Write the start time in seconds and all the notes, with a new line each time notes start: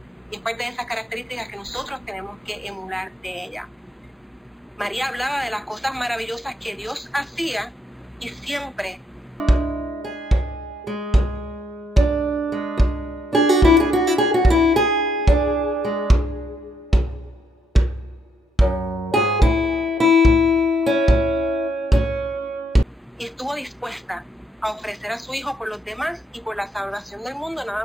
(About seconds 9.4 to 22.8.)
Already playing: G#3 D4 E4
9.48 E2, kick
10.04 G#4
10.31 E2, kick
10.87 G#3
11.14 E2, kick
11.96 E2 D4, kick
12.52 G#3
12.78 E2, kick
13.33 D4 G#4
13.49 F#4
13.62 E2 E4, kick
13.80 G#4
13.93 F#4
14.07 E4
14.18 G#4
14.34 F#4
14.45 E2, kick
14.50 E4
14.76 G#4
15.27 E2 D4, kick
15.85 G#3
16.10 E2, kick
16.93 E2, kick
17.75 E2, kick
18.59 F#2, kick
19.14 G#2 G#4
19.42 A2 E4, kick
20.00 E4
20.25 A2, kick
20.86 C#4
21.08 A2, kick
21.92 A2 C#4, kick
22.75 A2, kick